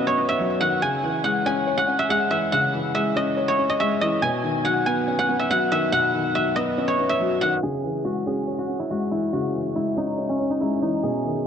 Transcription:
Already playing: grand piano B2 D#3 F#3 B3 C#4, guzheng D#5 F#5
0.07 guzheng C#5
0.18 grand piano B3
0.29 guzheng E5
0.39 grand piano F#3
0.61 grand piano D#3, guzheng F#5
0.82 grand piano C#3, guzheng G#5
1.03 grand piano E3
1.24 grand piano G#3, guzheng F#5
1.46 grand piano C#4, guzheng G#5
1.67 grand piano C#5
1.78 guzheng F#5
1.88 grand piano C#4
1.99 guzheng E5
2.09 grand piano G#3, guzheng F#5
2.31 grand piano E3, guzheng E5
2.52 grand piano C#3, guzheng F#5
2.73 grand piano E3
2.95 grand piano G#3, guzheng E5
3.16 grand piano C#4, guzheng D#5
3.37 grand piano C#5
3.48 guzheng C#5
3.58 grand piano C#4
3.70 guzheng D#5
3.80 grand piano G#3, guzheng E5
4.01 grand piano E3, guzheng D#5
4.22 grand piano B2, guzheng G#5
4.43 grand piano D#3
4.65 grand piano F#3, guzheng F#5
4.86 grand piano B3, guzheng G#5
5.08 grand piano C#4
5.19 guzheng F#5
5.29 grand piano B3
5.39 guzheng E5
5.50 grand piano F#3, guzheng F#5
5.71 grand piano D#3, guzheng E5
5.92 grand piano B2, guzheng F#5
6.14 grand piano D#3
6.35 grand piano F#3, guzheng E5
6.56 grand piano B3, guzheng D#5
6.78 grand piano C#4
6.88 guzheng C#5
6.99 grand piano B3
7.09 guzheng E5
7.20 grand piano F#3
7.41 grand piano D#3, guzheng F#5
7.63 grand piano C#3, guzheng G#4
7.84 grand piano E3
8.05 grand piano G#3, guzheng F#4
8.26 grand piano C#4, guzheng G#4
8.48 grand piano C#5
8.58 guzheng F#4
8.69 grand piano C#4
8.80 guzheng E4
8.90 grand piano G#3, guzheng F#4
9.11 grand piano E3, guzheng E4
9.33 grand piano C#3, guzheng F#4
9.54 grand piano E3
9.75 grand piano G#3, guzheng E4
9.97 grand piano C#4, guzheng D#4
10.18 grand piano C#5
10.29 guzheng C#4
10.39 grand piano C#4
10.50 guzheng D#4
10.60 grand piano G#3, guzheng E4
10.82 grand piano E3, guzheng D#4
11.03 grand piano B2, guzheng G#4
11.24 grand piano D#3

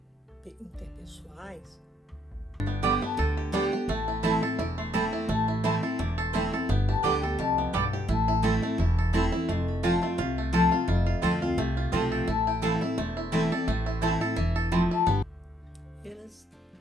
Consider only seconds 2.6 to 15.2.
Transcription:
Already playing: upright bass G1, steel-string acoustic guitar G2, five-string banjo D4
2.66 five-string banjo B3, mandolin G5
2.82 steel-string acoustic guitar D3 G3 B3 G4, five-string banjo G3, mandolin B3 G4 D5 G5
3.01 five-string banjo B3, steel-string acoustic guitar B3 G4, mandolin A5
3.17 upright bass D2, steel-string acoustic guitar D3, five-string banjo A4, mandolin G5
3.37 five-string banjo G4
3.52 steel-string acoustic guitar D3 G3 B3 G4, mandolin B3 G4 D5 G5, five-string banjo D4
3.72 steel-string acoustic guitar B3 G4, five-string banjo G4
3.88 upright bass A1, steel-string acoustic guitar A2, five-string banjo A3, mandolin A5
4.08 five-string banjo E4, mandolin B5
4.23 steel-string acoustic guitar E3 A3 C4 E4, mandolin C4 E4 C5 A5 C6, five-string banjo E4
4.42 steel-string acoustic guitar C4 E4, five-string banjo A4
4.59 upright bass E1, steel-string acoustic guitar E2, five-string banjo E4, mandolin D6
4.78 five-string banjo A3, mandolin C6
4.93 steel-string acoustic guitar E3 A3 C4 E4, mandolin C4 E4 C5 A5, five-string banjo A4
5.13 five-string banjo E4
5.29 upright bass A1, steel-string acoustic guitar A2, five-string banjo A3, mandolin A5
5.48 five-string banjo E4, mandolin B5
5.64 steel-string acoustic guitar E3 A3 C4 E4, mandolin C4 E4 C5 A5 C6, five-string banjo E4
5.83 steel-string acoustic guitar C4 E4, five-string banjo A4
5.99 upright bass E1, steel-string acoustic guitar E2, five-string banjo A3, mandolin D6
6.18 five-string banjo A4, mandolin C6
6.33 steel-string acoustic guitar E3 A3 C4 E4, mandolin C4 E4 C5 A5, five-string banjo E4
6.53 steel-string acoustic guitar C4 E4, five-string banjo A4
6.69 upright bass G1, steel-string acoustic guitar G2, five-string banjo B3, mandolin G5
6.88 five-string banjo G4, mandolin A5
7.03 upright bass D2, steel-string acoustic guitar D3 G3 B3 G4, mandolin B3 G4 D5 G5 B5, five-string banjo D4
7.22 steel-string acoustic guitar B3 G4, five-string banjo A4, mandolin B5
7.39 upright bass C2, steel-string acoustic guitar F2, five-string banjo G4, mandolin A5
7.58 five-string banjo B3, mandolin G5
7.73 upright bass B1, steel-string acoustic guitar G2, mandolin B3 G4 D5 F5 G5, five-string banjo A4
7.93 five-string banjo G4, mandolin G5
8.08 upright bass A1, steel-string acoustic guitar A2, five-string banjo E4, mandolin A5
8.28 five-string banjo E4
8.43 steel-string acoustic guitar E3 A3 C4 E4, mandolin C4 E4 C5 A5, five-string banjo A4
8.62 five-string banjo A3, steel-string acoustic guitar C4 E4
8.78 upright bass E1, steel-string acoustic guitar E2, five-string banjo E4
8.99 five-string banjo A4
9.13 steel-string acoustic guitar E3 A3 C4 E4, mandolin C4 E4 C5 A5, five-string banjo E4
9.32 steel-string acoustic guitar C4 E4, five-string banjo E4, mandolin B5
9.49 upright bass F1, steel-string acoustic guitar F2, five-string banjo A3, mandolin C6
9.68 mandolin B5
9.83 steel-string acoustic guitar F3 A3 C4 F4, mandolin C4 F4 C5 A5, five-string banjo F4
10.02 five-string banjo A3, steel-string acoustic guitar C4 F4, mandolin G5
10.18 upright bass C2, steel-string acoustic guitar C3, five-string banjo F4, mandolin F5
10.38 five-string banjo A3
10.53 steel-string acoustic guitar F3 A3 C4 F4, mandolin C4 F4 C5 A5, five-string banjo A4
10.71 steel-string acoustic guitar C4 F4, five-string banjo F4, mandolin F5
10.88 upright bass F1, steel-string acoustic guitar F2, five-string banjo F4, mandolin E5
11.07 five-string banjo F4
11.22 upright bass D2, steel-string acoustic guitar F3 A3 C4 F4, mandolin C4 F4 C5 F5 A5, five-string banjo A4
11.42 steel-string acoustic guitar C4 F4, five-string banjo F4
11.57 upright bass C2, steel-string acoustic guitar C3, five-string banjo A3
11.77 five-string banjo F4
11.92 upright bass B1, steel-string acoustic guitar F3 A3 C4 F4, mandolin C4 F4 C5 A5, five-string banjo F4
12.12 five-string banjo A4, mandolin G5
12.27 upright bass A1, steel-string acoustic guitar A2, five-string banjo E4, mandolin A5
12.47 five-string banjo E4, mandolin G5
12.62 steel-string acoustic guitar E3 A3 C4 E4, mandolin C4 E4 C5 F5 A5, five-string banjo A4
12.81 steel-string acoustic guitar C4 E4, five-string banjo E4, mandolin E5
12.98 upright bass E1, steel-string acoustic guitar E2, five-string banjo A3, mandolin C5
13.17 five-string banjo E4
13.32 steel-string acoustic guitar E3 A3 C4 E4, mandolin C4 E4 C5 E5 A5, five-string banjo E4
13.52 steel-string acoustic guitar C4 E4, five-string banjo A4, mandolin D5
13.67 upright bass A1, steel-string acoustic guitar A2, five-string banjo A3, mandolin C5
13.86 five-string banjo E4
14.02 steel-string acoustic guitar E3 A3 C4 E4, mandolin C4 E4 C5 E5 A5, five-string banjo E4
14.21 steel-string acoustic guitar C4 E4, five-string banjo A4
14.36 upright bass E1, steel-string acoustic guitar E3, five-string banjo E4
14.56 five-string banjo A4
14.72 steel-string acoustic guitar F3, five-string banjo A3, mandolin C4 E4 C5 A5
14.91 five-string banjo E4, mandolin A5
15.06 upright bass G1, steel-string acoustic guitar G3, five-string banjo B3, mandolin B5

